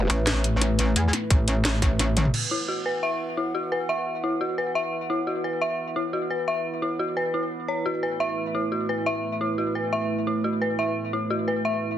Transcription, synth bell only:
2.51 2.57 E4 medium
2.68 2.84 F#4 medium
2.86 2.92 B4 medium
3.03 3.09 E5 loud
3.37 3.44 E4 medium
3.55 3.70 F#4 medium
3.72 3.78 B4 medium
3.89 3.95 E5 loud
4.24 4.30 E4 medium
4.41 4.56 F#4 medium
4.58 4.64 B4 medium
4.75 4.81 E5 loud
5.10 5.16 E4 medium
5.27 5.42 F#4 medium
5.44 5.50 B4 medium
5.61 5.68 E5 loud
5.96 6.02 E4 medium
6.13 6.29 F#4 medium
6.30 6.37 B4 medium
6.48 6.54 E5 loud
6.82 6.88 E4 medium
6.99 7.15 F#4 medium
7.17 7.23 B4 medium
7.34 7.49 E4 medium
7.68 7.79 C#5 medium
7.86 8.01 F#4 medium
8.03 8.09 B4 medium
8.20 8.26 E5 loud
8.55 8.61 E4 medium
8.72 8.87 F#4 medium
8.89 8.95 B4 medium
9.06 9.13 E5 loud
9.41 9.47 E4 medium
9.58 9.74 F#4 medium
9.75 9.81 B4 medium
9.93 9.99 E5 loud
10.27 10.33 E4 medium
10.44 10.60 F#4 medium
10.62 10.68 B4 medium
10.79 10.85 E5 loud
11.13 11.19 E4 medium
11.30 11.46 F#4 medium
11.48 11.54 B4 medium
11.65 11.71 E5 loud

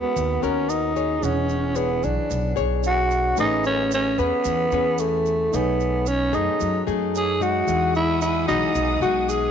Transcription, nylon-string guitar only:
0.00 0.13 G#3 soft
0.00 0.38 B3 soft
0.00 0.38 F#4 medium
0.00 0.39 A#4 medium
0.16 1.20 D#3 medium
0.42 0.92 B3 medium
0.42 0.92 F#4 medium
0.42 0.92 A#4 medium
0.96 1.72 G#4 medium
0.96 1.72 C#5 medium
1.21 2.27 E3 soft
1.76 2.52 D4 medium
1.76 2.53 G#4 medium
1.76 2.53 C#5 medium
2.29 3.34 B2 medium
2.56 3.33 D4 medium
2.56 3.33 G#4 medium
2.56 3.33 C#5 medium
3.37 4.42 A3 soft
3.37 4.14 C#4 soft
3.37 4.14 G#4 medium
3.37 4.14 B4 medium
4.18 4.68 C#4 medium
4.18 4.68 G#4 medium
4.18 4.68 B4 medium
4.46 5.50 E3 medium
4.73 5.49 C#4 medium
4.73 5.49 G#4 medium
4.73 5.49 B4 medium
5.52 6.57 B2 soft
5.52 6.06 A3 soft
5.52 6.06 D#4 soft
5.52 6.06 G#4 medium
6.32 6.82 A3 medium
6.32 6.82 D#4 medium
6.32 6.82 G#4 medium
6.60 7.65 F#3 medium
6.87 7.36 A3 medium
6.87 7.36 D#4 medium
6.87 7.36 G#4 medium
7.40 8.43 G#3 medium
7.40 8.44 D#4 medium
7.40 8.44 F#4 medium
7.67 8.72 E3 soft
8.47 8.97 G#3 medium
8.47 8.97 D#4 medium
8.47 8.97 F#4 medium
8.75 9.51 B2 medium
9.01 9.51 G#3 medium
9.01 9.51 D#4 medium
9.01 9.51 F#4 medium

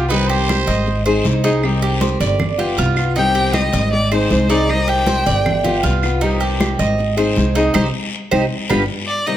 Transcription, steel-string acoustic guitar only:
0.11 0.48 C3 medium
0.11 0.48 D#3 medium
0.11 0.48 G3 medium
0.11 0.48 C4 medium
0.11 0.49 G4 medium
0.49 0.86 D#3 soft
0.49 0.86 G3 medium
0.49 0.86 C4 medium
0.49 0.87 G4 medium
0.87 muted steel-string acoustic guitar stroke medium
1.07 1.24 G#3 medium
1.07 1.25 C4 medium
1.07 1.25 D#4 medium
1.07 1.24 G#4 medium
1.26 1.43 G#3 medium
1.26 1.44 C4 medium
1.26 1.43 D#4 medium
1.26 1.43 G#4 medium
1.44 1.63 G#3 medium
1.44 1.63 C4 medium
1.44 1.62 D#4 medium
1.44 1.62 G#4 medium
1.64 2.01 C3 medium
1.64 2.00 D#3 medium
1.64 2.01 G3 medium
1.64 2.01 C4 medium
1.64 2.01 G4 medium
2.02 2.39 D#3 medium
2.02 2.38 G3 soft
2.02 2.39 C4 medium
2.02 2.40 G4 medium
2.40 muted steel-string acoustic guitar stroke medium
2.58 2.77 B3 medium
2.58 2.77 F4 medium
2.77 2.96 G3 medium
2.77 2.96 B3 soft
2.77 2.96 F4 medium
2.97 3.16 B3 medium
2.97 3.15 F4 medium
3.17 3.54 C3 medium
3.17 3.53 D#3 medium
3.17 3.54 G3 medium
3.17 3.54 C4 medium
3.17 3.55 G4 medium
3.55 3.91 D#3 medium
3.55 3.92 G3 medium
3.55 3.92 C4 medium
3.55 3.92 G4 medium
3.92 muted steel-string acoustic guitar stroke medium
4.12 4.29 G#3 medium
4.12 4.30 C4 medium
4.12 4.30 D#4 medium
4.12 4.30 G#4 medium
4.31 4.49 G#3 medium
4.31 4.49 C4 medium
4.31 4.49 D#4 medium
4.31 4.48 G#4 medium
4.50 4.69 G#3 medium
4.50 4.69 C4 medium
4.50 4.69 D#4 medium
4.50 4.68 G#4 medium
4.69 5.06 C3 medium
4.69 5.06 D#3 medium
4.69 5.07 G3 medium
4.69 5.07 C4 medium
4.69 5.07 G4 medium
5.07 5.45 D#3 soft
5.07 5.44 G3 medium
5.07 5.45 C4 medium
5.07 5.45 G4 medium
5.46 muted steel-string acoustic guitar stroke medium
5.64 5.83 B3 medium
5.64 5.83 F4 medium
5.85 6.03 G3 medium
5.85 6.03 B3 medium
5.85 6.02 F4 medium
6.03 6.22 B3 medium
6.03 6.21 F4 medium
6.22 6.60 C3 medium
6.22 6.59 D#3 medium
6.22 6.60 G3 medium
6.22 6.60 C4 medium
6.22 6.60 G4 medium
6.61 6.98 D#3 medium
6.61 6.98 G3 medium
6.61 6.98 C4 medium
6.61 6.98 G4 medium
6.99 muted steel-string acoustic guitar stroke medium
7.17 7.36 G#3 medium
7.17 7.36 C4 medium
7.17 7.36 D#4 medium
7.17 7.35 G#4 medium
7.38 7.55 G#3 medium
7.38 7.56 C4 medium
7.38 7.56 D#4 medium
7.38 7.55 G#4 medium
7.56 7.75 G#3 medium
7.56 7.74 C4 medium
7.56 7.75 D#4 medium
7.56 7.74 G#4 medium
7.76 7.88 G3 loud
7.76 7.87 C4 medium
7.76 7.87 D#4 medium
8.33 8.45 G3 medium
8.33 8.45 C4 medium
8.33 8.45 D#4 loud
8.71 8.83 G3 medium
8.71 8.83 B3 medium
8.71 8.83 D4 medium
9.27 9.37 C3 medium
9.27 9.37 D#3 medium
9.27 9.37 G3 medium
9.27 9.37 C4 medium
9.27 9.37 G4 medium

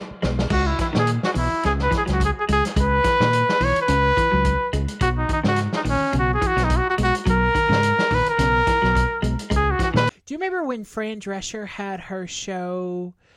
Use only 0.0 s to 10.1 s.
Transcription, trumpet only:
0.53 0.68 F#4 medium
0.67 0.79 E4 medium
0.81 0.87 E4 medium
0.99 1.11 G#4 medium
1.25 1.30 F#4 medium
1.38 1.63 E4 medium
1.66 1.72 G#4 medium
1.83 1.93 B4 medium
1.98 2.03 G#4 medium
2.13 2.22 F#4 medium
2.25 2.31 G#4 medium
2.40 2.44 G#4 medium
2.52 2.64 G#4 loud
2.81 3.66 B4 loud
3.65 3.78 C#5 medium
3.82 4.72 B4 loud
5.03 5.09 F#4 loud
5.18 5.29 D#4 medium
5.33 5.39 D#4 medium
5.48 5.60 F#4 medium
5.76 5.81 D#4 medium
5.90 6.14 C#4 medium
6.19 6.31 F#4 medium
6.34 6.48 G#4 medium
6.47 6.66 F#4 medium
6.64 6.78 D#4 medium
6.77 6.89 F#4 medium
6.90 6.95 F#4 medium
7.03 7.15 F#4 loud
7.31 8.16 A#4 loud
8.15 8.28 B4 loud
8.30 9.20 A#4 loud
9.56 9.72 G#4 loud
9.71 9.81 F#4 medium
9.83 9.89 F#4 medium
9.97 10.09 B4 loud

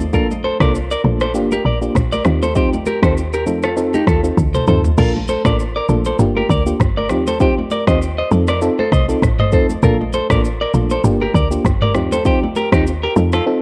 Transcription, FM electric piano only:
0.13 0.34 A#3 medium
0.13 0.34 D4 medium
0.13 0.34 F4 medium
0.13 0.34 A4 loud
0.60 0.79 A#3 medium
0.60 0.79 D4 medium
0.60 0.79 F4 medium
0.60 0.79 A4 medium
1.04 1.25 A#3 medium
1.04 1.25 D4 medium
1.04 1.25 F4 medium
1.04 1.25 A4 medium
1.34 1.55 A#3 medium
1.34 1.55 D4 medium
1.34 1.55 F4 medium
1.34 1.56 G4 loud
1.81 2.00 A#3 medium
1.81 2.00 D4 medium
1.81 2.00 F4 medium
1.81 2.00 G4 medium
2.25 2.46 C4 medium
2.25 2.46 D#4 medium
2.25 2.46 F4 medium
2.25 2.46 G4 medium
2.55 2.76 C4 medium
2.55 2.77 D#4 medium
2.55 2.77 F4 medium
2.55 2.77 G4 medium
3.02 3.21 C4 medium
3.02 3.21 D#4 medium
3.02 3.22 F4 medium
3.02 3.22 G4 medium
3.46 3.67 C4 medium
3.46 3.67 D#4 medium
3.46 3.68 F4 medium
3.46 3.68 A4 medium
3.77 3.98 C4 medium
3.77 3.98 D#4 medium
3.77 3.98 F4 medium
3.77 3.98 A4 loud
4.23 4.43 C4 medium
4.23 4.43 D#4 medium
4.23 4.43 F4 medium
4.23 4.43 A4 medium
4.67 4.89 C4 medium
4.67 4.89 D#4 medium
4.67 4.89 F4 medium
4.67 4.89 A4 medium
4.98 5.19 A#3 medium
4.98 5.19 D4 medium
4.98 5.19 F4 medium
4.98 5.19 A4 medium
5.45 5.64 A#3 medium
5.45 5.64 D4 medium
5.45 5.64 F4 medium
5.45 5.64 A4 medium
5.89 6.10 A#3 medium
5.89 6.10 D4 medium
5.89 6.10 F4 medium
5.89 6.10 A4 medium
6.19 6.40 A#3 medium
6.19 6.40 D4 medium
6.19 6.40 F4 medium
6.19 6.41 G4 loud
6.66 6.85 A#3 medium
6.66 6.85 D4 medium
6.66 6.85 F4 medium
6.66 6.85 G4 medium
7.10 7.31 C4 medium
7.10 7.31 D#4 medium
7.10 7.31 F4 medium
7.10 7.31 G4 medium
7.40 7.61 C4 medium
7.40 7.61 D#4 medium
7.40 7.62 F4 medium
7.40 7.62 G4 loud
7.87 8.06 C4 medium
7.87 8.06 D#4 medium
7.87 8.06 F4 medium
7.87 8.07 G4 medium
8.31 8.52 C4 medium
8.31 8.52 D#4 medium
8.31 8.52 F4 medium
8.31 8.53 A4 medium
8.61 8.82 C4 medium
8.61 8.83 D#4 medium
8.61 8.83 F4 medium
8.61 8.83 A4 loud
9.08 9.27 C4 medium
9.08 9.27 D#4 medium
9.08 9.28 F4 medium
9.08 9.28 A4 medium
9.52 9.73 C4 medium
9.52 9.73 D#4 medium
9.52 9.74 F4 medium
9.52 9.74 A4 medium
9.83 10.04 A#3 medium
9.83 10.04 D4 medium
9.83 10.04 F4 medium
9.83 10.04 A4 loud
10.30 10.49 A#3 medium
10.30 10.49 D4 medium
10.30 10.49 F4 medium
10.30 10.49 A4 medium
10.73 10.95 A#3 medium
10.73 10.95 D4 medium
10.73 10.95 F4 medium
10.73 10.95 A4 medium
11.04 11.25 A#3 medium
11.04 11.25 D4 medium
11.04 11.25 F4 medium
11.04 11.25 G4 loud
11.51 11.70 A#3 medium
11.51 11.70 D4 medium
11.51 11.70 F4 medium
11.51 11.70 G4 medium
11.95 12.16 C4 medium
11.95 12.16 D#4 medium
11.95 12.16 F4 medium
11.95 12.16 G4 medium
12.25 12.46 C4 medium
12.25 12.46 D#4 medium
12.25 12.46 F4 medium
12.25 12.47 G4 loud
12.72 12.91 C4 medium
12.72 12.91 D#4 medium
12.72 12.91 F4 medium
12.72 12.91 G4 medium
13.16 13.37 C4 medium
13.16 13.37 D#4 medium
13.16 13.37 F4 medium
13.16 13.37 A4 medium
13.46 13.62 C4 medium
13.46 13.62 D#4 medium
13.46 13.62 F4 medium
13.46 13.62 A4 loud

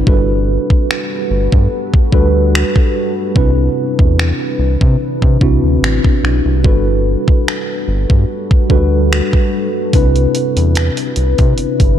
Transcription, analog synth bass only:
0.07 0.59 G1 loud
1.30 1.49 G1 medium
1.52 1.68 G2 medium
1.94 2.01 D2 soft
2.13 2.64 D2 medium
3.36 3.69 C2 loud
3.99 4.33 E2 medium
4.59 4.77 C2 medium
4.81 4.97 C3 medium
5.22 5.38 C3 medium
5.41 5.59 C2 medium
5.63 5.79 D2 medium
5.82 6.00 A1 medium
6.23 6.42 B1 medium
6.45 6.66 C2 medium
6.65 7.16 G1 loud
7.88 8.06 G1 medium
8.10 8.25 G2 medium
8.51 8.59 D2 soft
8.70 9.22 D2 medium
9.93 10.27 C2 loud
10.57 10.90 E2 loud
11.17 11.35 C2 medium
11.39 11.54 C3 medium
11.58 11.67 G1 soft
11.80 11.98 G1 medium

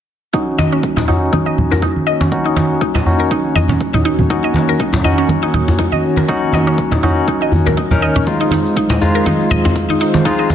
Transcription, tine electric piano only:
0.34 1.06 C#4 medium
0.34 1.06 D#4 medium
0.34 1.06 F#4 medium
1.08 2.29 C#4 medium
1.08 2.29 D#4 medium
1.08 2.29 F#4 medium
2.32 3.04 C#4 medium
2.32 3.04 D#4 medium
2.32 3.04 F#4 medium
3.06 4.28 C#4 medium
3.06 4.28 D#4 medium
3.06 4.28 F#4 medium
4.30 5.02 C#4 medium
4.30 5.02 D#4 medium
4.30 5.02 F#4 medium
5.04 6.26 C#4 medium
5.04 6.26 D#4 medium
5.04 6.26 F#4 medium
6.28 7.00 C#4 medium
6.28 7.00 D#4 medium
6.28 7.00 F#4 loud
7.03 7.88 C#4 medium
7.03 7.88 D#4 medium
7.03 7.88 F#4 medium
7.91 8.24 C#4 medium
7.91 8.24 D#4 medium
7.91 8.24 A#4 loud
8.27 8.99 G#3 medium
8.27 8.99 D#4 medium
8.27 8.99 F4 medium
9.01 10.23 G#3 medium
9.01 10.23 D#4 medium
9.01 10.23 F4 medium
10.25 10.54 G#3 medium
10.25 10.54 D#4 medium
10.25 10.54 F4 loud

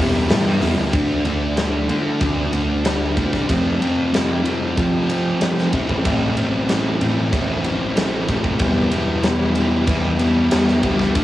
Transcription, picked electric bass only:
0.00 0.28 E1 medium
0.30 0.45 A2 medium
0.46 0.61 G2 medium
0.62 0.76 E2 medium
0.77 0.92 D2 medium
0.94 1.24 D2 medium
1.25 1.86 D2 medium
1.90 2.20 D3 medium
2.21 3.13 D2 medium
3.17 3.32 D2 medium
3.33 3.48 C2 medium
3.49 4.73 F2 medium
4.77 5.69 F3 medium
5.73 5.88 A1 medium
5.89 6.04 A1 medium
6.05 6.35 A1 loud
6.37 6.97 A1 loud
7.01 7.31 A2 medium
7.33 8.24 A1 medium
8.28 8.43 A1 medium
8.44 8.59 F1 medium
8.60 9.84 E1 loud
9.88 10.48 E2 medium
10.52 10.80 E2 medium
10.83 11.12 D2 medium
11.15 11.23 D2 loud

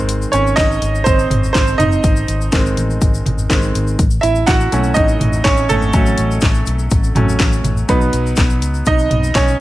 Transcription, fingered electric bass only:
0.00 0.24 G#1 medium
0.33 0.53 G#1 medium
0.57 0.77 G#1 medium
0.82 1.02 G#1 medium
1.06 1.26 G#1 loud
1.30 1.50 G#1 medium
1.55 1.75 G#1 loud
1.79 1.99 F#1 medium
2.04 2.24 G#1 loud
2.28 2.48 G#1 loud
2.53 2.73 G#1 loud
2.77 2.97 A1 medium
3.02 3.21 G#1 loud
3.26 3.46 G#1 medium
3.50 3.70 G#1 loud
3.75 3.95 G#1 medium
3.99 4.19 A1 loud
4.23 4.43 A1 loud
4.48 4.68 A1 medium
4.73 4.92 B1 medium
4.96 5.16 A1 loud
5.21 5.41 A1 medium
5.45 5.65 A1 loud
5.69 5.89 G#1 loud
5.94 6.14 A1 loud
6.18 6.38 A1 loud
6.42 6.62 A1 loud
6.67 6.87 B1 medium
6.91 7.11 A1 loud
7.15 7.35 A1 loud
7.40 7.60 A1 loud
7.64 7.84 A1 medium
7.89 8.09 B1 loud
8.13 8.33 B1 loud
8.38 8.62 B1 loud
8.62 8.82 C#2 medium
8.86 9.06 B1 loud
9.11 9.31 B1 loud
9.35 9.55 B1 loud

